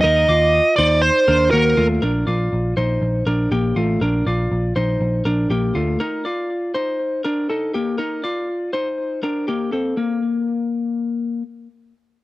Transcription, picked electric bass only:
0.04 D#2
0.29 D#2
0.78 D#2
1.28 D#2
1.53 D#2
1.77 D#2
2.02 A#1
2.27 A#1
2.52 A#1
2.77 A#1
3.02 A#1
3.26 A#1
3.51 A#1
3.76 A1
4.01 A#1
4.26 A#1
4.51 A#1
4.76 A#1
5.00 A#1
5.25 A#1
5.50 A#1
5.75 D2

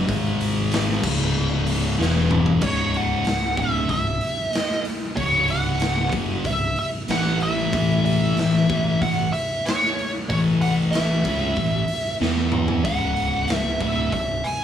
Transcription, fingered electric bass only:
0.09 G#1
1.04 C#1
1.99 E1
2.62 C#1
3.26 C#1
3.58 D1
3.89 C#1
5.17 C#1
6.13 F#1
6.45 C#1
7.09 A1
7.73 A1
8.37 A1
8.70 A1
9.01 A1
10.30 A1
11.25 C#2
11.57 A1
12.20 E2
12.85 C#1
13.49 C#1
13.81 D1
14.13 C#1

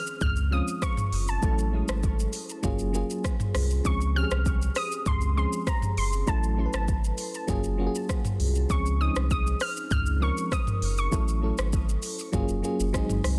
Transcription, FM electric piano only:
Already playing: D#3 F3 G#3 C4 C#4 G#4
0.51 F3 G#3 C4 C#4 F4
1.41 F#3 A3 C#4 E4 A4
1.72 F#3 G#3 A3 C#4 E4
2.63 F#3 A#3 C#4 F4 G#4
2.93 F#3 A#3 C#4 F4 G#4
3.84 F3 G#3 C4 C#4 G#4
4.14 F3 G#3 C4 C#4 G4
4.23 G#4
5.35 F3 G#3 C4 C#4 G#4
6.26 F#3 A3 C#4 E4 A4
6.57 F#3 A3 C#4 E4 A4
6.66 B4
7.47 F#3 A#3 C#4 F4 G#4
7.78 F#3 A#3 C#4 F4 F#4
7.87 G#4
8.69 F3 G#3 C4 C#4 G#4
8.99 F3 G#3 C4 C#4 D#4
10.20 F3 G#3 C4 C#4 A#4
11.11 F#3 A3 C#4 E4 A4
11.41 F#3 A3 C#4 E4 A4
12.32 F#3 A#3 C#4 F4 G#4
12.63 F#3 A#3 C#4 F4 G#4
12.93 F#3 G#3 C4 D#4 G#4

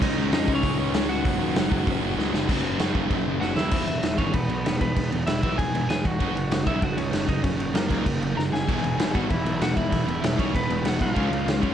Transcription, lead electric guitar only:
0.03 D#4 D#5
0.33 D#4 D#5
0.55 C#4 C#5
0.79 C#4 C#5
1.09 F#4 F#5
3.41 F#4 F#5
3.56 E4 E5
4.18 C#4 C#5
4.33 B3 B4
4.81 B3 B4
5.27 E4 E5
5.43 E4 E5
5.58 G#4 G#5
5.89 G#4 G#5
6.06 F#4 F#5
6.67 E4 E5
6.83 F#4 F#5
6.97 C#4 C#5
7.29 D#4 D#5
7.43 C#4 C#5
7.74 A#3 A#4
8.37 A#4 A#5
8.53 G#4 G#5
9.15 F#4 F#5
9.31 E4 E5
9.62 F#4 F#5
9.76 E4 E5
10.39 C#4 C#5
10.54 B3 B4
10.86 F#4 F#5
11.01 F4 F5
11.63 C#4 C#5

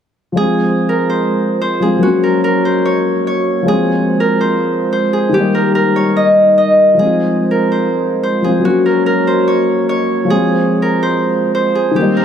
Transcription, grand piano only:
0.32 F3 G#3
0.39 C4 F4
1.80 F3 G#3 C4
1.85 F4
1.97 F#3 A#3
2.04 C#4 F#4
3.62 F3 G#3
3.70 C4 F4
5.29 D#3 G3
5.36 A#3 D#4
6.94 F3 G#3
7.01 C4 F4
8.42 F3 G#3 C4
8.47 F4
8.59 F#3 A#3
8.66 C#4 F#4
10.24 F3 G#3
10.32 C4 F4
11.91 D#3 G3
11.98 A#3 D#4

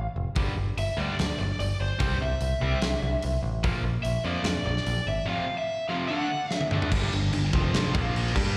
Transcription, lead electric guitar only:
0.79 E5
0.99 D5
1.40 D5
1.60 D5
1.81 C5
2.22 E5
4.03 E5
4.24 D5
4.46 D5
4.66 D5
5.08 E5
5.28 F5
5.58 E5
5.88 F5
6.08 F#5
6.53 E5

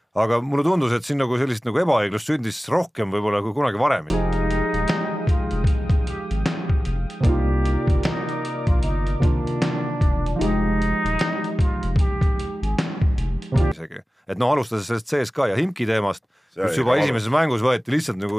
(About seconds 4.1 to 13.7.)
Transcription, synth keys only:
Already playing: F3 D#4
4.11 G4 G#4
7.20 C3 A#3
7.24 D#4 D5
7.29 F4
9.20 C3 D#3 A#3 D4
9.24 F4
10.36 F3 D#4
10.41 G#3 G4
13.52 C3 A#3
13.56 D#3 D5
13.60 F4

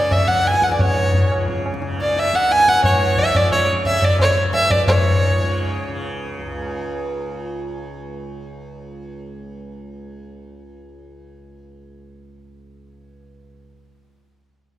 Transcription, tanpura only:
Already playing: C#2 G#2 C#3
0.26 C#2
0.77 G#2
1.31 C#3
1.81 C#3
2.33 C#2
2.82 G#2
3.35 C#3
3.84 C#3
4.36 C#2
4.87 G#2
5.38 C#3
5.89 C#3
6.38 C#2

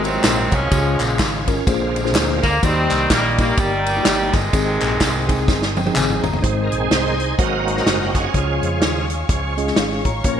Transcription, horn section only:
Already playing: C3
0.04 D#3 F#3 C4
0.52 F3 G#3 C#4
2.43 A#3
2.63 D#3 G3 C4
3.10 A#3
3.39 A#3
3.59 A#2 D#3 G3
4.34 C3 D#3 G#3

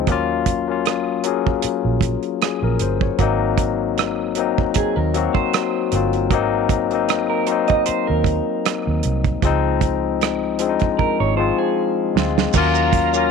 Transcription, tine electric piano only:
0.07 F#3 A#3 C#4
0.12 F4
0.67 F#3 A#3 C#4
0.71 F4
1.24 F#3 A#3 C#4 G#4
2.43 G#4
2.64 A#4
2.82 C5
3.02 C#5
3.19 F#3 A#3 C4 D#4
4.36 F#3 A#3 C4 D#4
5.14 F#3 A#3 C4 F#4
5.92 F#3 A#3 C4
5.96 F4
6.31 F#3 A#3 C4 D#4
6.91 F#3 A#3 C4
6.95 D#4
7.47 F#3 A#3 C4
7.52 D#4
9.43 F3 G#3 C4 D#4
10.59 F3 G#3 C4
10.63 D4
10.69 D#4
11.37 F3 G#3 C4 F4
12.15 F3 G#3 C4 F4
12.54 F#3 A#3 C#4 F4
13.14 F#3 A#3 C#4 F4

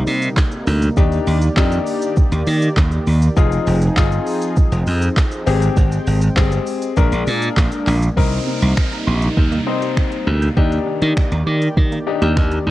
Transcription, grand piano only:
0.97 D4 D#4 G4
1.57 D4 D#4 G4
3.37 D#4 F4 G#4
3.97 D#4 F4 G#4
5.47 C4 G4 G#4
6.37 C4 G4 G#4
6.97 D4 G#4 A#4
8.17 C4 D#4 A#4
9.67 C4 D#4 C5
10.57 D4 D#4 G4
12.07 D4 D#4 G4

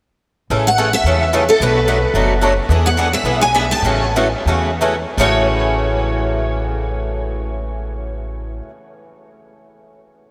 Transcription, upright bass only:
0.50 A1
1.04 E2
1.60 B1
2.14 F#1
2.69 E2
3.24 B1
3.82 A1
4.46 E2
5.17 A1

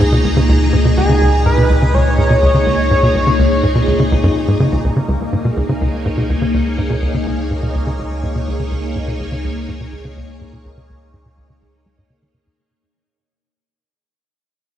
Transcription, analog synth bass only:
0.00 G#2
0.12 B2
0.25 C#2
0.37 C#3
0.49 C#2
0.73 G#2
0.85 B2
0.97 C#2
1.09 C#3
1.21 C#2
1.46 G#2
1.58 B2
1.70 C#2
1.82 C#3
1.94 C#2
2.18 G#2
2.30 B2
2.43 C#2
2.55 C#3
2.67 C#2
2.91 G#2
3.03 B2
3.15 C#2
3.27 C#3
3.39 C#2
3.63 G#2
3.75 B2
3.87 C#2
4.00 C#3
4.12 C#2
4.24 F#2
4.48 G#2
4.60 C#3
4.72 C#2
4.84 C#2
4.97 C#3
5.09 C#2
5.33 G#2
5.45 B2
5.57 C#2
5.69 C#3
5.81 C#2
6.06 G#2
6.18 B2
6.30 C#2
6.42 C#3
6.54 C#2
6.78 G#2
6.90 B2
7.02 C#2
7.14 C#3
7.26 C#2
7.51 G#2
7.63 B2
7.75 C#2
7.87 C#3
7.99 C#2
8.23 G#2
8.35 B2
8.47 C#2
8.60 C#3
8.71 C#2
8.96 G#2
9.08 B2
9.20 C#2
9.32 C#3
9.44 C#2
9.68 G#2
9.81 B2
9.93 C#2
10.05 C#3
10.17 C#2
10.41 G#2
10.53 B2
10.65 C#2
10.77 C#3
10.90 C#2
11.14 G#2
11.26 B2
11.38 C#2
11.50 C#3
11.62 C#2
11.86 G#3
11.98 G#2
12.10 C#3
12.22 D#3
12.34 C#3
12.47 F#2

